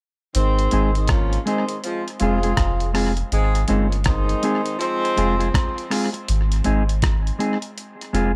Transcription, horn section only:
0.35 0.92 D#3 medium
0.35 0.92 G#3 medium
0.35 0.92 C4 loud
0.96 1.07 D#3 medium
0.96 1.07 G#3 medium
0.96 1.07 C4 medium
0.96 1.07 D#4 medium
1.10 1.39 F3 medium
1.10 1.39 A#3 medium
1.10 1.39 C#4 medium
1.10 1.39 F4 medium
1.46 1.76 D#3 medium
1.46 1.76 G#3 medium
1.46 1.76 C4 medium
1.46 1.76 D#4 medium
1.84 2.02 F3 medium
1.84 2.02 G#3 medium
1.84 2.02 C4 medium
1.84 2.02 F4 medium
2.20 2.91 G#3 medium
2.20 2.91 C4 medium
2.20 2.90 F4 medium
2.20 2.91 G#4 medium
3.31 3.61 G#3 loud
3.31 3.61 C4 loud
3.31 3.61 D#4 medium
3.31 3.61 G#4 loud
3.68 3.98 F3 medium
3.68 3.98 A#3 medium
3.68 3.98 C#4 medium
3.68 3.98 F4 medium
4.06 4.76 D#3 medium
4.06 4.76 G#3 loud
4.06 4.76 C4 medium
4.06 4.76 D#4 loud
4.79 5.86 F3 loud
4.79 5.86 G#3 loud
4.79 5.87 C4 loud

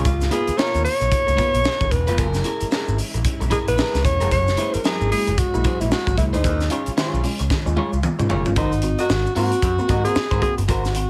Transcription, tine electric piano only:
4.32 4.49 F#3 medium
4.58 4.75 A#3 medium
4.58 4.76 E4 medium
4.85 5.02 F#3 medium
5.11 5.29 G#3 medium
5.11 5.27 A#3 medium
5.11 5.26 E4 medium
5.28 5.32 A#3 soft
5.28 5.32 E4 medium
5.54 5.67 G#3 medium
5.54 5.67 A#3 medium
5.54 5.67 E4 medium
5.65 5.82 F#3 medium
5.81 5.93 G#3 medium
5.81 5.90 A#3 medium
5.81 5.90 E4 medium
5.91 5.98 A#3 soft
5.91 5.98 E4 soft
6.07 6.20 F#3 medium
6.17 6.35 G#3 medium
6.17 6.35 A#3 medium
6.17 6.35 E4 medium
6.44 6.61 D#3 medium
6.71 6.88 C#4 medium
6.71 6.88 F4 medium
6.97 7.14 D#3 medium
7.24 7.41 G#3 medium
7.24 7.38 C#4 medium
7.24 7.38 F4 medium
7.39 7.44 C#4 soft
7.39 7.44 F4 medium
7.50 7.67 D#3 medium
7.66 7.79 G#3 medium
7.66 7.76 C#4 medium
7.66 7.76 F4 medium
7.77 7.83 C#4 soft
7.77 7.83 F4 soft
8.19 8.32 G#3 medium
8.19 8.32 C#4 medium
8.19 8.32 F4 medium
8.30 8.47 D#3 medium
8.46 8.58 G#3 medium
8.46 8.58 C#4 medium
8.46 8.59 F4 medium
8.56 8.74 G#2 medium
8.56 8.74 D#3 medium
8.83 9.00 C4 medium
8.83 9.00 F#4 medium
9.10 9.27 G#2 medium
9.10 9.27 D#3 medium
9.36 9.53 A#3 medium
9.36 9.51 C4 medium
9.36 9.51 F#4 medium
9.53 9.56 C4 soft
9.53 9.56 F#4 soft
9.79 9.91 A#3 medium
9.79 9.91 C4 medium
9.79 9.92 F#4 medium
9.90 10.07 G#2 medium
9.90 10.07 D#3 soft
10.05 10.18 A#3 medium
10.05 10.15 C4 medium
10.05 10.15 F#4 medium
10.32 10.44 G#2 medium
10.32 10.44 D#3 medium
10.42 10.59 A#3 medium
10.42 10.59 C4 medium
10.42 10.59 F#4 medium
10.69 10.86 G#2 medium
10.69 10.86 D#3 medium
10.95 11.09 C4 medium
10.95 11.09 F#4 medium

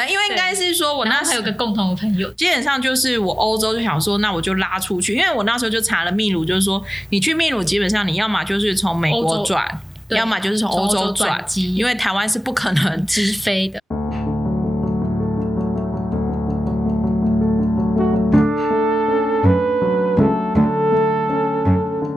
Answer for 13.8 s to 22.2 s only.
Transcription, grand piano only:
13.90 16.08 D2 soft
14.09 15.00 A2 soft
14.26 15.36 D3 soft
14.46 14.82 F#3 soft
14.64 15.74 A3 soft
14.83 15.55 F#3 soft
15.02 16.28 A2 soft
15.20 16.63 A4 soft
15.38 16.46 D3 soft
15.57 15.92 F#3 soft
15.76 16.84 A3 soft
15.94 16.65 F#3 soft
16.12 18.30 D2 soft
16.30 17.21 A2 soft
16.48 17.57 D3 soft
16.67 17.02 F#3 soft
16.85 17.94 A3 soft
17.04 17.76 F#3 soft
17.22 18.30 A2 soft
17.41 18.31 A4 soft
17.59 18.31 D3 soft
17.78 18.12 F#3 soft
17.96 18.32 A3 soft
18.13 18.32 F#3 soft
18.33 20.51 D4 medium
18.71 20.14 A3 soft
19.08 20.51 C#4 soft
19.82 21.25 F#3 soft
20.19 20.91 A3 soft
20.56 22.00 D3 medium
20.92 22.16 A3 soft
21.30 22.16 C#4 soft
22.02 22.16 D3 soft

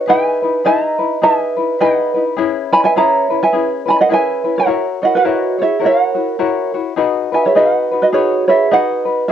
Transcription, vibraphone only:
0.06 0.61 B4 medium
0.65 1.19 D#5 medium
1.23 1.76 B4 medium
1.79 2.22 B4 medium
2.73 2.83 D#5 medium
2.85 2.95 B4 medium
2.97 3.39 C#5 medium
3.43 3.69 B4 medium
3.88 3.98 D#5 medium
3.99 4.09 A#4 medium
4.10 4.53 B4 medium
4.56 4.83 A#4 medium
5.03 5.13 A#4 medium
5.16 5.57 F#4 medium
5.60 5.81 G#4 medium
5.85 6.71 A#4 medium
7.33 7.43 B4 medium
7.45 7.55 G#4 medium
7.56 7.98 B4 medium
8.02 8.07 F#4 medium
8.14 8.45 F#4 medium
8.49 8.69 G#4 medium
8.72 9.24 B4 medium

